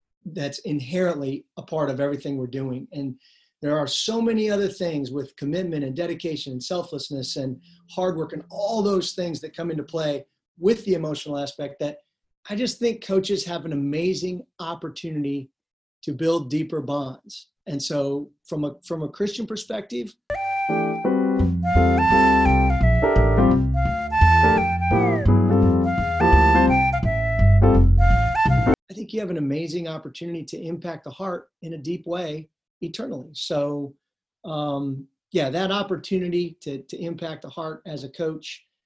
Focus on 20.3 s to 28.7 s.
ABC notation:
X:1
M:3/4
L:1/8
Q:"Swing" 1/4=170
K:Clyd
V:1 name="Flute"
g4 z2 | [K:F] z f2 a3 | g f e3 z | z f2 a3 |
g g3 z2 | z f2 a3 | g f e3 z | z f2 a f z |]
V:2 name="Grand piano"
z2 [E,A,DG] z [G,CFB]2 | [K:F] z2 [G,CFA] z [G,CFA]2- | [G,CFA] z2 [DGAB]2 [G,CFG] | z4 z [A,DGB] |
z2 [F,B,EG] z [_G,=B,E_A] [=G,CF=A]- | [G,CFA] z2 [F,B,EG]2 [G,CFc] | z4 z [G,CFA] | z4 z [C_E_GA] |]
V:3 name="Upright bass" clef=bass
z6 | [K:F] F,,2 E,,2 D,,2 | C,,2 B,,, z A,,,2 | C,,2 D,,2 E,,2 |
F,,2 A,,2 G,,2 | F,,2 E,,2 D,,2 | C,,2 A,,,2 G,,,2 | F,,,2 A,,, z (3C,, A,,, F,,, |]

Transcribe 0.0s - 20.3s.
that's inherently a part of everything we're doing. And there are so many other things with commitment and dedication and selflessness and hard work and all those things that come into play with the emotional aspect that I just think coaches have an amazing opportunity to build deeper bonds. And so from a from a Christian perspective,